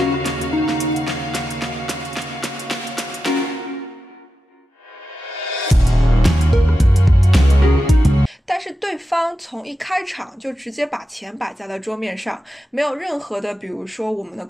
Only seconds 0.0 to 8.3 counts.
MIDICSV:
0, 0, Header, 1, 9, 480
1, 0, Start_track
1, 0, Key_signature, -6, "minor"
1, 0, Tempo, 545455
1, 1187, Time_signature, 4, 2, 24, 8
1, 7264, End_track
2, 0, Start_track
2, 0, Title_t, "Digital synth lead"
2, 0, Program_c, 0, 84
2, 0, Note_on_c, 0, 66, 88
2, 151, Note_off_c, 0, 66, 0
2, 465, Note_on_c, 0, 63, 90
2, 844, Note_off_c, 0, 63, 0
2, 5746, Note_on_c, 0, 70, 96
2, 5911, Note_off_c, 0, 70, 0
2, 6706, Note_on_c, 0, 68, 93
2, 6871, Note_off_c, 0, 68, 0
2, 6946, Note_on_c, 0, 63, 90
2, 7111, Note_off_c, 0, 63, 0
2, 7264, End_track
3, 0, Start_track
3, 0, Title_t, "Clean electric guitar"
3, 0, Program_c, 1, 27
3, 0, Note_on_c, 1, 61, 83
3, 0, Note_on_c, 1, 65, 75
3, 0, Note_on_c, 1, 66, 85
3, 0, Note_on_c, 1, 70, 96
3, 110, Note_off_c, 1, 65, 0
3, 110, Note_off_c, 1, 66, 0
3, 111, Note_off_c, 1, 61, 0
3, 111, Note_off_c, 1, 70, 0
3, 2863, Note_on_c, 1, 70, 105
3, 2868, Note_on_c, 1, 66, 80
3, 2869, Note_on_c, 1, 65, 84
3, 2873, Note_on_c, 1, 61, 82
3, 2990, Note_off_c, 1, 65, 0
3, 2991, Note_off_c, 1, 61, 0
3, 2991, Note_off_c, 1, 70, 0
3, 2992, Note_off_c, 1, 66, 0
3, 6704, Note_on_c, 1, 70, 101
3, 6707, Note_on_c, 1, 66, 86
3, 6711, Note_on_c, 1, 65, 80
3, 6715, Note_on_c, 1, 61, 85
3, 6831, Note_off_c, 1, 61, 0
3, 6831, Note_off_c, 1, 65, 0
3, 6831, Note_off_c, 1, 66, 0
3, 6831, Note_off_c, 1, 70, 0
3, 7264, End_track
4, 0, Start_track
4, 0, Title_t, "String section"
4, 0, Program_c, 2, 48
4, 0, Note_on_c, 2, 39, 76
4, 0, Note_on_c, 2, 49, 64
4, 0, Note_on_c, 2, 66, 65
4, 0, Note_on_c, 2, 77, 84
4, 3070, Note_off_c, 2, 49, 0
4, 3071, Note_off_c, 2, 66, 0
4, 3072, Note_off_c, 2, 77, 0
4, 3073, Note_off_c, 2, 39, 0
4, 5028, Note_on_c, 2, 61, 76
4, 5029, Note_on_c, 2, 51, 76
4, 5030, Note_on_c, 2, 65, 72
4, 5030, Note_on_c, 2, 66, 87
4, 7264, Note_off_c, 2, 51, 0
4, 7264, Note_off_c, 2, 61, 0
4, 7264, Note_off_c, 2, 65, 0
4, 7264, Note_off_c, 2, 66, 0
4, 7264, End_track
5, 0, Start_track
5, 0, Title_t, "Slap bass"
5, 0, Program_c, 3, 36
5, 5508, Note_on_c, 3, 39, 96
5, 5971, Note_off_c, 3, 39, 0
5, 5984, Note_on_c, 3, 42, 94
5, 6449, Note_off_c, 3, 42, 0
5, 7083, Note_on_c, 3, 37, 100
5, 7264, Note_off_c, 3, 37, 0
5, 7264, End_track
6, 0, Start_track
6, 0, Title_t, "Detuned saw bass"
6, 0, Program_c, 4, 39
6, 5027, Note_on_c, 4, 27, 104
6, 5490, Note_off_c, 4, 27, 0
6, 6464, Note_on_c, 4, 37, 95
6, 6822, Note_off_c, 4, 37, 0
6, 7264, End_track
7, 0, Start_track
7, 0, Title_t, "Impact"
7, 0, Program_c, 5, 103
7, 5027, Note_on_c, 5, 60, 75
7, 6947, Note_off_c, 5, 60, 0
7, 7264, End_track
8, 0, Start_track
8, 0, Title_t, "Reverse cymbal"
8, 0, Program_c, 6, 119
8, 4066, Note_on_c, 6, 60, 81
8, 5026, Note_off_c, 6, 60, 0
8, 7264, End_track
9, 0, Start_track
9, 0, Title_t, "Drums"
9, 124, Note_on_c, 9, 37, 38
9, 212, Note_off_c, 9, 37, 0
9, 225, Note_on_c, 9, 38, 61
9, 225, Note_on_c, 9, 42, 78
9, 313, Note_off_c, 9, 38, 0
9, 313, Note_off_c, 9, 42, 0
9, 364, Note_on_c, 9, 42, 54
9, 452, Note_off_c, 9, 42, 0
9, 605, Note_on_c, 9, 38, 58
9, 693, Note_off_c, 9, 38, 0
9, 707, Note_on_c, 9, 42, 83
9, 795, Note_off_c, 9, 42, 0
9, 847, Note_on_c, 9, 42, 55
9, 935, Note_off_c, 9, 42, 0
9, 947, Note_on_c, 9, 38, 68
9, 1035, Note_off_c, 9, 38, 0
9, 1185, Note_on_c, 9, 38, 71
9, 1185, Note_on_c, 9, 42, 80
9, 1273, Note_off_c, 9, 38, 0
9, 1273, Note_off_c, 9, 42, 0
9, 1324, Note_on_c, 9, 42, 54
9, 1412, Note_off_c, 9, 42, 0
9, 1426, Note_on_c, 9, 38, 68
9, 1514, Note_off_c, 9, 38, 0
9, 1666, Note_on_c, 9, 38, 78
9, 1666, Note_on_c, 9, 42, 80
9, 1754, Note_off_c, 9, 38, 0
9, 1754, Note_off_c, 9, 42, 0
9, 1804, Note_on_c, 9, 42, 24
9, 1874, Note_off_c, 9, 42, 0
9, 1874, Note_on_c, 9, 42, 34
9, 1907, Note_on_c, 9, 38, 70
9, 1950, Note_off_c, 9, 42, 0
9, 1950, Note_on_c, 9, 42, 38
9, 1995, Note_off_c, 9, 38, 0
9, 2038, Note_off_c, 9, 42, 0
9, 2144, Note_on_c, 9, 38, 81
9, 2144, Note_on_c, 9, 42, 81
9, 2232, Note_off_c, 9, 38, 0
9, 2232, Note_off_c, 9, 42, 0
9, 2283, Note_on_c, 9, 42, 50
9, 2371, Note_off_c, 9, 42, 0
9, 2384, Note_on_c, 9, 38, 85
9, 2472, Note_off_c, 9, 38, 0
9, 2525, Note_on_c, 9, 42, 38
9, 2613, Note_off_c, 9, 42, 0
9, 2624, Note_on_c, 9, 38, 84
9, 2624, Note_on_c, 9, 42, 83
9, 2712, Note_off_c, 9, 38, 0
9, 2712, Note_off_c, 9, 42, 0
9, 2764, Note_on_c, 9, 42, 54
9, 2852, Note_off_c, 9, 42, 0
9, 2866, Note_on_c, 9, 38, 89
9, 2954, Note_off_c, 9, 38, 0
9, 5027, Note_on_c, 9, 36, 115
9, 5027, Note_on_c, 9, 42, 83
9, 5027, Note_on_c, 9, 49, 103
9, 5115, Note_off_c, 9, 36, 0
9, 5115, Note_off_c, 9, 42, 0
9, 5115, Note_off_c, 9, 49, 0
9, 5163, Note_on_c, 9, 42, 57
9, 5251, Note_off_c, 9, 42, 0
9, 5504, Note_on_c, 9, 38, 122
9, 5504, Note_on_c, 9, 42, 84
9, 5592, Note_off_c, 9, 38, 0
9, 5592, Note_off_c, 9, 42, 0
9, 5641, Note_on_c, 9, 42, 56
9, 5729, Note_off_c, 9, 42, 0
9, 5746, Note_on_c, 9, 36, 62
9, 5834, Note_off_c, 9, 36, 0
9, 5884, Note_on_c, 9, 37, 41
9, 5972, Note_off_c, 9, 37, 0
9, 5984, Note_on_c, 9, 42, 80
9, 5986, Note_on_c, 9, 36, 112
9, 6072, Note_off_c, 9, 42, 0
9, 6074, Note_off_c, 9, 36, 0
9, 6124, Note_on_c, 9, 42, 56
9, 6212, Note_off_c, 9, 42, 0
9, 6225, Note_on_c, 9, 36, 104
9, 6313, Note_off_c, 9, 36, 0
9, 6363, Note_on_c, 9, 42, 38
9, 6451, Note_off_c, 9, 42, 0
9, 6464, Note_on_c, 9, 38, 123
9, 6464, Note_on_c, 9, 42, 88
9, 6552, Note_off_c, 9, 38, 0
9, 6552, Note_off_c, 9, 42, 0
9, 6602, Note_on_c, 9, 42, 54
9, 6690, Note_off_c, 9, 42, 0
9, 6705, Note_on_c, 9, 37, 43
9, 6793, Note_off_c, 9, 37, 0
9, 6944, Note_on_c, 9, 42, 83
9, 6945, Note_on_c, 9, 36, 124
9, 7032, Note_off_c, 9, 42, 0
9, 7033, Note_off_c, 9, 36, 0
9, 7082, Note_on_c, 9, 42, 54
9, 7170, Note_off_c, 9, 42, 0
9, 7264, End_track
0, 0, End_of_file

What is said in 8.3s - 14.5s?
但是对方从一开场就直接把钱摆在了桌面上，没有任何的，比如说我们的。